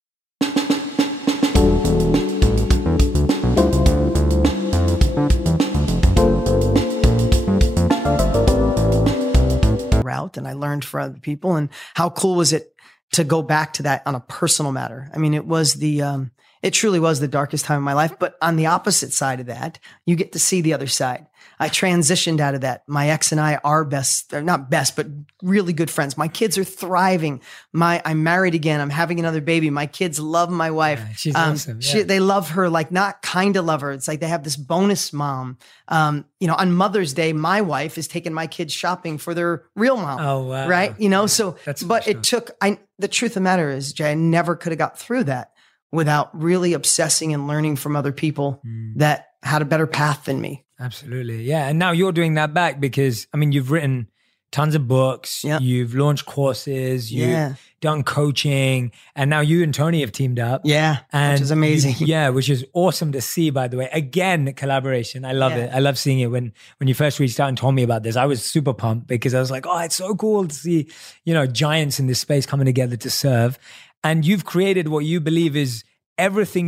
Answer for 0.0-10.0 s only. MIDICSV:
0, 0, Header, 1, 4, 480
1, 0, Start_track
1, 0, Tempo, 576923
1, 1292, Time_signature, 4, 2, 24, 8
1, 8336, End_track
2, 0, Start_track
2, 0, Title_t, "FM electric piano"
2, 0, Program_c, 0, 5
2, 1286, Note_on_c, 0, 55, 67
2, 1290, Note_on_c, 0, 62, 69
2, 1294, Note_on_c, 0, 66, 64
2, 1298, Note_on_c, 0, 69, 75
2, 2936, Note_off_c, 0, 55, 0
2, 2938, Note_off_c, 0, 62, 0
2, 2940, Note_off_c, 0, 66, 0
2, 2942, Note_off_c, 0, 69, 0
2, 2966, Note_on_c, 0, 55, 74
2, 2969, Note_on_c, 0, 64, 69
2, 2973, Note_on_c, 0, 65, 68
2, 2978, Note_on_c, 0, 72, 77
2, 4856, Note_off_c, 0, 55, 0
2, 4857, Note_off_c, 0, 64, 0
2, 4859, Note_off_c, 0, 65, 0
2, 4862, Note_off_c, 0, 72, 0
2, 5127, Note_on_c, 0, 58, 79
2, 5131, Note_on_c, 0, 65, 70
2, 5136, Note_on_c, 0, 69, 67
2, 5141, Note_on_c, 0, 72, 84
2, 6545, Note_off_c, 0, 69, 0
2, 6548, Note_off_c, 0, 72, 0
2, 6573, Note_on_c, 0, 81, 58
2, 6578, Note_on_c, 0, 77, 55
2, 6688, Note_off_c, 0, 77, 0
2, 6694, Note_off_c, 0, 81, 0
2, 6698, Note_on_c, 0, 77, 69
2, 6705, Note_on_c, 0, 74, 56
2, 6806, Note_off_c, 0, 77, 0
2, 6809, Note_off_c, 0, 74, 0
2, 6813, Note_on_c, 0, 76, 69
2, 6818, Note_on_c, 0, 72, 58
2, 6933, Note_off_c, 0, 76, 0
2, 6936, Note_off_c, 0, 72, 0
2, 6941, Note_on_c, 0, 74, 58
2, 6946, Note_on_c, 0, 70, 51
2, 7016, Note_off_c, 0, 58, 0
2, 7018, Note_off_c, 0, 65, 0
2, 7047, Note_on_c, 0, 60, 75
2, 7049, Note_off_c, 0, 74, 0
2, 7051, Note_on_c, 0, 67, 68
2, 7055, Note_on_c, 0, 71, 65
2, 7059, Note_on_c, 0, 74, 74
2, 7171, Note_off_c, 0, 70, 0
2, 8336, Note_off_c, 0, 60, 0
2, 8336, Note_off_c, 0, 67, 0
2, 8336, Note_off_c, 0, 71, 0
2, 8336, Note_off_c, 0, 74, 0
2, 8336, End_track
3, 0, Start_track
3, 0, Title_t, "Analog synth bass"
3, 0, Program_c, 1, 38
3, 1293, Note_on_c, 1, 28, 112
3, 1481, Note_off_c, 1, 28, 0
3, 1531, Note_on_c, 1, 28, 97
3, 1819, Note_off_c, 1, 28, 0
3, 2015, Note_on_c, 1, 33, 102
3, 2202, Note_off_c, 1, 33, 0
3, 2251, Note_on_c, 1, 40, 47
3, 2302, Note_off_c, 1, 40, 0
3, 2378, Note_on_c, 1, 40, 92
3, 2467, Note_off_c, 1, 40, 0
3, 2617, Note_on_c, 1, 38, 76
3, 2706, Note_off_c, 1, 38, 0
3, 2858, Note_on_c, 1, 35, 92
3, 2947, Note_off_c, 1, 35, 0
3, 2973, Note_on_c, 1, 38, 99
3, 3072, Note_off_c, 1, 38, 0
3, 3100, Note_on_c, 1, 37, 77
3, 3188, Note_off_c, 1, 37, 0
3, 3212, Note_on_c, 1, 38, 101
3, 3400, Note_off_c, 1, 38, 0
3, 3452, Note_on_c, 1, 38, 101
3, 3740, Note_off_c, 1, 38, 0
3, 3933, Note_on_c, 1, 41, 104
3, 4121, Note_off_c, 1, 41, 0
3, 4171, Note_on_c, 1, 50, 46
3, 4222, Note_off_c, 1, 50, 0
3, 4300, Note_on_c, 1, 50, 85
3, 4388, Note_off_c, 1, 50, 0
3, 4539, Note_on_c, 1, 40, 74
3, 4628, Note_off_c, 1, 40, 0
3, 4779, Note_on_c, 1, 38, 83
3, 4867, Note_off_c, 1, 38, 0
3, 4891, Note_on_c, 1, 29, 83
3, 4991, Note_off_c, 1, 29, 0
3, 5019, Note_on_c, 1, 30, 91
3, 5107, Note_off_c, 1, 30, 0
3, 5131, Note_on_c, 1, 31, 107
3, 5320, Note_off_c, 1, 31, 0
3, 5372, Note_on_c, 1, 31, 94
3, 5660, Note_off_c, 1, 31, 0
3, 5855, Note_on_c, 1, 34, 97
3, 6042, Note_off_c, 1, 34, 0
3, 6090, Note_on_c, 1, 43, 50
3, 6141, Note_off_c, 1, 43, 0
3, 6218, Note_on_c, 1, 43, 97
3, 6307, Note_off_c, 1, 43, 0
3, 6460, Note_on_c, 1, 41, 90
3, 6548, Note_off_c, 1, 41, 0
3, 6699, Note_on_c, 1, 38, 89
3, 6788, Note_off_c, 1, 38, 0
3, 6813, Note_on_c, 1, 31, 88
3, 6913, Note_off_c, 1, 31, 0
3, 6940, Note_on_c, 1, 32, 85
3, 7028, Note_off_c, 1, 32, 0
3, 7052, Note_on_c, 1, 33, 86
3, 7240, Note_off_c, 1, 33, 0
3, 7293, Note_on_c, 1, 33, 97
3, 7580, Note_off_c, 1, 33, 0
3, 7776, Note_on_c, 1, 36, 90
3, 7962, Note_off_c, 1, 36, 0
3, 8011, Note_on_c, 1, 45, 94
3, 8111, Note_off_c, 1, 45, 0
3, 8253, Note_on_c, 1, 45, 105
3, 8336, Note_off_c, 1, 45, 0
3, 8336, End_track
4, 0, Start_track
4, 0, Title_t, "Drums"
4, 341, Note_on_c, 9, 38, 68
4, 424, Note_off_c, 9, 38, 0
4, 467, Note_on_c, 9, 38, 77
4, 551, Note_off_c, 9, 38, 0
4, 581, Note_on_c, 9, 38, 80
4, 664, Note_off_c, 9, 38, 0
4, 821, Note_on_c, 9, 38, 83
4, 904, Note_off_c, 9, 38, 0
4, 1060, Note_on_c, 9, 38, 84
4, 1143, Note_off_c, 9, 38, 0
4, 1187, Note_on_c, 9, 38, 93
4, 1270, Note_off_c, 9, 38, 0
4, 1293, Note_on_c, 9, 36, 98
4, 1293, Note_on_c, 9, 42, 97
4, 1376, Note_off_c, 9, 36, 0
4, 1376, Note_off_c, 9, 42, 0
4, 1537, Note_on_c, 9, 42, 64
4, 1620, Note_off_c, 9, 42, 0
4, 1662, Note_on_c, 9, 42, 51
4, 1745, Note_off_c, 9, 42, 0
4, 1782, Note_on_c, 9, 38, 104
4, 1865, Note_off_c, 9, 38, 0
4, 1901, Note_on_c, 9, 42, 36
4, 1985, Note_off_c, 9, 42, 0
4, 2013, Note_on_c, 9, 42, 80
4, 2015, Note_on_c, 9, 36, 92
4, 2096, Note_off_c, 9, 42, 0
4, 2098, Note_off_c, 9, 36, 0
4, 2141, Note_on_c, 9, 42, 53
4, 2224, Note_off_c, 9, 42, 0
4, 2251, Note_on_c, 9, 36, 104
4, 2251, Note_on_c, 9, 42, 86
4, 2334, Note_off_c, 9, 36, 0
4, 2335, Note_off_c, 9, 42, 0
4, 2492, Note_on_c, 9, 36, 88
4, 2492, Note_on_c, 9, 42, 78
4, 2575, Note_off_c, 9, 36, 0
4, 2575, Note_off_c, 9, 42, 0
4, 2621, Note_on_c, 9, 42, 55
4, 2704, Note_off_c, 9, 42, 0
4, 2739, Note_on_c, 9, 38, 105
4, 2822, Note_off_c, 9, 38, 0
4, 2971, Note_on_c, 9, 42, 72
4, 3054, Note_off_c, 9, 42, 0
4, 3099, Note_on_c, 9, 42, 56
4, 3182, Note_off_c, 9, 42, 0
4, 3212, Note_on_c, 9, 36, 104
4, 3212, Note_on_c, 9, 42, 101
4, 3295, Note_off_c, 9, 36, 0
4, 3295, Note_off_c, 9, 42, 0
4, 3454, Note_on_c, 9, 42, 62
4, 3537, Note_off_c, 9, 42, 0
4, 3581, Note_on_c, 9, 42, 56
4, 3664, Note_off_c, 9, 42, 0
4, 3700, Note_on_c, 9, 38, 114
4, 3783, Note_off_c, 9, 38, 0
4, 3932, Note_on_c, 9, 42, 79
4, 4016, Note_off_c, 9, 42, 0
4, 4059, Note_on_c, 9, 42, 54
4, 4142, Note_off_c, 9, 42, 0
4, 4170, Note_on_c, 9, 36, 108
4, 4171, Note_on_c, 9, 42, 84
4, 4254, Note_off_c, 9, 36, 0
4, 4254, Note_off_c, 9, 42, 0
4, 4409, Note_on_c, 9, 42, 71
4, 4411, Note_on_c, 9, 36, 87
4, 4492, Note_off_c, 9, 42, 0
4, 4495, Note_off_c, 9, 36, 0
4, 4540, Note_on_c, 9, 42, 53
4, 4623, Note_off_c, 9, 42, 0
4, 4659, Note_on_c, 9, 38, 113
4, 4742, Note_off_c, 9, 38, 0
4, 4778, Note_on_c, 9, 42, 35
4, 4861, Note_off_c, 9, 42, 0
4, 4892, Note_on_c, 9, 42, 72
4, 4975, Note_off_c, 9, 42, 0
4, 5018, Note_on_c, 9, 42, 53
4, 5020, Note_on_c, 9, 36, 93
4, 5101, Note_off_c, 9, 42, 0
4, 5103, Note_off_c, 9, 36, 0
4, 5131, Note_on_c, 9, 36, 97
4, 5131, Note_on_c, 9, 42, 98
4, 5214, Note_off_c, 9, 42, 0
4, 5215, Note_off_c, 9, 36, 0
4, 5374, Note_on_c, 9, 42, 66
4, 5458, Note_off_c, 9, 42, 0
4, 5501, Note_on_c, 9, 42, 52
4, 5584, Note_off_c, 9, 42, 0
4, 5622, Note_on_c, 9, 38, 109
4, 5705, Note_off_c, 9, 38, 0
4, 5741, Note_on_c, 9, 42, 34
4, 5824, Note_off_c, 9, 42, 0
4, 5853, Note_on_c, 9, 42, 73
4, 5854, Note_on_c, 9, 36, 101
4, 5936, Note_off_c, 9, 42, 0
4, 5937, Note_off_c, 9, 36, 0
4, 5980, Note_on_c, 9, 42, 50
4, 6063, Note_off_c, 9, 42, 0
4, 6090, Note_on_c, 9, 36, 100
4, 6092, Note_on_c, 9, 42, 90
4, 6174, Note_off_c, 9, 36, 0
4, 6175, Note_off_c, 9, 42, 0
4, 6330, Note_on_c, 9, 42, 72
4, 6331, Note_on_c, 9, 36, 92
4, 6414, Note_off_c, 9, 42, 0
4, 6415, Note_off_c, 9, 36, 0
4, 6460, Note_on_c, 9, 42, 54
4, 6543, Note_off_c, 9, 42, 0
4, 6578, Note_on_c, 9, 38, 115
4, 6662, Note_off_c, 9, 38, 0
4, 6697, Note_on_c, 9, 42, 30
4, 6780, Note_off_c, 9, 42, 0
4, 6812, Note_on_c, 9, 42, 68
4, 6895, Note_off_c, 9, 42, 0
4, 6938, Note_on_c, 9, 42, 52
4, 7021, Note_off_c, 9, 42, 0
4, 7051, Note_on_c, 9, 42, 96
4, 7052, Note_on_c, 9, 36, 104
4, 7134, Note_off_c, 9, 42, 0
4, 7135, Note_off_c, 9, 36, 0
4, 7294, Note_on_c, 9, 42, 62
4, 7377, Note_off_c, 9, 42, 0
4, 7420, Note_on_c, 9, 42, 52
4, 7504, Note_off_c, 9, 42, 0
4, 7541, Note_on_c, 9, 38, 116
4, 7624, Note_off_c, 9, 38, 0
4, 7661, Note_on_c, 9, 42, 35
4, 7744, Note_off_c, 9, 42, 0
4, 7774, Note_on_c, 9, 42, 73
4, 7775, Note_on_c, 9, 36, 98
4, 7857, Note_off_c, 9, 42, 0
4, 7858, Note_off_c, 9, 36, 0
4, 7902, Note_on_c, 9, 42, 46
4, 7985, Note_off_c, 9, 42, 0
4, 8011, Note_on_c, 9, 36, 107
4, 8013, Note_on_c, 9, 42, 81
4, 8095, Note_off_c, 9, 36, 0
4, 8096, Note_off_c, 9, 42, 0
4, 8146, Note_on_c, 9, 42, 38
4, 8229, Note_off_c, 9, 42, 0
4, 8251, Note_on_c, 9, 42, 72
4, 8253, Note_on_c, 9, 36, 95
4, 8335, Note_off_c, 9, 42, 0
4, 8336, Note_off_c, 9, 36, 0
4, 8336, End_track
0, 0, End_of_file